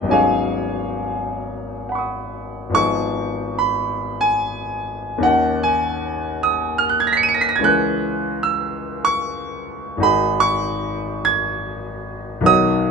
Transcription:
grand piano
Already playing: D#2 G3 B3 C#4 D#4 G4 B4 D#5 G5 B5
0.01 G#1 F#3
0.06 B3 C#4
0.10 D#4 G#4 C#5 F5 G#5
1.89 F#5 B5
1.95 C#6 D#6
2.70 G#1 F3 B3 D#4
2.75 G#4 C#6
3.58 B5
4.21 G#5
5.18 D#2 D#3 C#4
5.22 D#4 A#4 F#5
5.63 G#5
6.43 D#6
6.78 F6
6.89 F#6
7.00 G#6
7.07 A#6
7.13 B6
7.17 C#7
7.23 D#7
7.29 C#7
7.34 A#6
7.41 B6
7.49 A#6
7.56 C#2 G#6
7.60 E3 C#4 G#4 A#4 F#6
8.43 E6
9.05 C#6
9.97 G#1 D#3 D#4 F#4
10.02 G#4 B5
10.40 C#6
11.25 G#6
12.41 B1 D#3 D#4
12.45 F#4 C#5 D#6

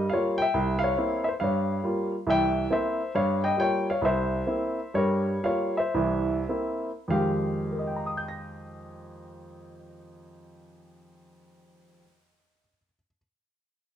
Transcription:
grand piano
Already playing: A#4
0.10 G3 A#3 F4 C#5 F5
0.38 G5
0.42 E5
0.54 C2
0.79 F5
0.84 C#5
0.98 A#3 C4 E4
1.24 E5
1.29 C5
1.40 G2 C#5 F5
1.83 G3 A#3 F4
2.27 C2 E3 E5 G5
2.70 A#3 C4 E4 C5 E5
3.15 G2 C#5 F5
3.44 D#5 G5
3.57 G3 A#3 F4 C#5 G5
3.90 C#5 F5
4.02 C2 C5 E5
4.47 A#3 C4 E4
4.94 G2 G3 A#4 C#5
5.43 G3 A#3 F4 C#5 F5
5.77 C5 E5
5.94 C2 E3
6.49 A#3 C4 E4
7.08 F2 D#3 G#3 G4 F5
7.72 A#4
7.79 D#5
7.87 G5
7.96 A#5
8.06 D#6
8.17 G6
8.28 A#6

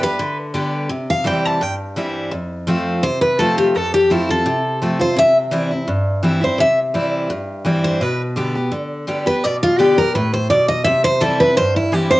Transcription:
steel-string acoustic guitar
Already playing: G2
0.03 B3 G4 B4
0.19 D3
0.54 D3 G3 B3 G4
0.89 C3
1.10 F5
1.24 E3 G3 C4 E4 G5
1.45 A5
1.61 G2 G5
1.96 E3 G3 C4 E4
2.31 F2
2.67 F3 A3 C4 F4
3.03 C3 C5
3.21 B4
3.39 F3 A3 C4 F4 A4
3.58 G4
3.75 F2 A4
3.94 G4
4.10 F3 A3 C4 E4 F4
4.29 C4 F4 A4
4.46 C3
4.82 F3 A3 C4 F4
4.99 C4 F4 C5
5.17 C3 E5
5.51 E3 G3 C4 E4
5.71 C4 E4
5.88 G2
6.23 E3 G3 C4 E4
6.41 C4 E4 C5
6.58 C3 E5
6.94 E3 G3 C4 E4
7.30 G2
7.65 E3 G3 C4 E4
7.84 C5
8.01 B2 B4
8.36 D3 G3 B3 G4
8.55 B3 G4
8.72 D3
9.07 D3 G3 B3 G4
9.26 B3 G4 B4
9.44 B2 D5
9.63 F4
9.79 D3 G3 B3 G4
9.98 B3 G4 A#4
10.15 A2 B4
10.34 C5
10.50 B2 D5
10.68 D#5
10.84 C3 E5
11.04 C5
11.20 E3 G3 C4 E4 A4
11.40 C4 E4 B4
11.57 G2 C5
11.76 E4
11.92 E3 G3 C4 E4 G4
12.11 C4 E4 C5

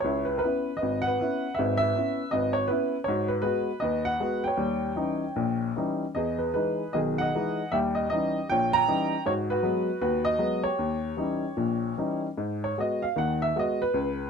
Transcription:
upright piano
0.00 C#2 C#5
0.05 E4
0.25 B4
0.38 A#4 B4
0.44 B3 C#4 E4
0.77 B4 D#5
0.82 G#1
1.02 F#5
1.07 B4
1.20 B3 C#4 E4
1.55 E5
1.59 G#1 G#2 B4
1.77 E5
1.82 B4
1.96 B3 C#4 E4
2.31 G#1 D#5
2.36 B4
2.53 C#5
2.68 B3 C#4 E4 B4
3.04 G#2 F#4 C#5
3.28 B4
3.42 G#3 B3 F#4 B4
3.80 D#2 B4 D#5
4.05 F#5
4.20 G#3 B3 F#4
4.44 C#5 G5
4.57 D#2 G3
4.96 E3 G3 C#4 D#4
5.36 A#1 A#2
5.76 E3 G3 C#4 D#4
6.15 E2 G#4 D#5
6.39 B4
6.54 E3 G#3 D#4 B4
6.93 B1 D#3 G#4 D#5
7.18 D#5 F#5
7.35 E3 G#3 D#4
7.72 D#2 G3 G4 E5
7.95 D#5
8.10 E3 G3 C#4 D#4 D#5
8.50 A#1 A#2 C#5 G5
8.73 G5 A#5
8.88 E3 G3 C#4 D#4
9.26 G#2 F#4 C#5
9.50 F#4 B4
9.63 F#3 G#3 B3
10.01 D#2 F#4 B4
10.25 D#5
10.38 F#3 G#3 B3
10.64 G4 C#5
10.79 D#2
11.17 E3 G3 C#4 D#4
11.57 A#1 A#2
11.98 E3 G3 C#4 D#4
12.38 G#2
12.64 C#5
12.78 G#3 B3 F#4 D#5
13.02 F5
13.16 D#2 D#3 F#5
13.42 E5
13.56 G#3 B3 F#4 D#5
13.82 B4
13.94 C#2

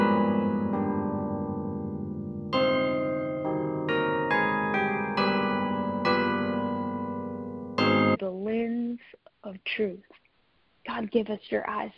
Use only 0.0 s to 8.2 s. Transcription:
church bells
Already playing: G3 B4 B5
0.73 D4 G4
2.53 C4 C5 C6
3.44 D#4 G4
3.89 A#4 A#5
4.31 G#4 G#5
4.74 G4 G5
5.17 G3 B4 B5
6.05 F4 G4 B4 B5
7.78 G#3 D#4 G#4 C5 C6

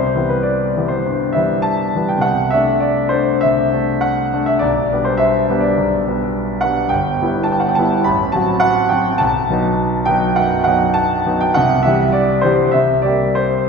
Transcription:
grand piano
Already playing: C2 C5
0.15 E3 G3 B3
0.29 B4
0.43 D5
0.77 E3 G3 B3
0.88 C5
1.06 G2
1.33 E3 G3 B3 E5
1.62 A5
1.95 E3 G3 B3
2.08 G5
2.18 C2 F#5
2.51 A3 D4 E5
2.80 D5
3.09 A3 D4 C5
3.41 C2 E5
3.73 A3 D4
4.01 F#5
4.33 A3 D4
4.46 E5
4.59 B1 D5
4.92 G3 B3 D4
5.05 C5
5.17 E5
5.49 G3 B3 D4
5.60 D5
5.78 B1
6.07 G3 B3 D4
6.61 G3 B3 D4 F#5
6.89 G1 G5
7.22 G3 B3 E4
7.43 A5
7.52 G5
7.60 F#5
7.69 G5
7.75 G3 B3 E4 A5
8.04 A1 B5
8.32 F#3 C4 F#4 A5
8.60 F#5
8.89 F#3 C4 F#4 G5
9.18 B1 A5
9.50 F#3 B3 D#4
10.06 F#3 B3 D#4 G5
10.36 F#2 F#5
10.64 F#3 B3 D#4 F#5
10.94 A5
11.26 F#3 B3 D#4
11.41 G5
11.54 C2 F#5
11.83 E3 G3 G4 E5
12.12 D5
12.41 E3 G3 G4 C5
12.72 C2 E5
13.02 G3 A#3 G4 D5
13.35 C5

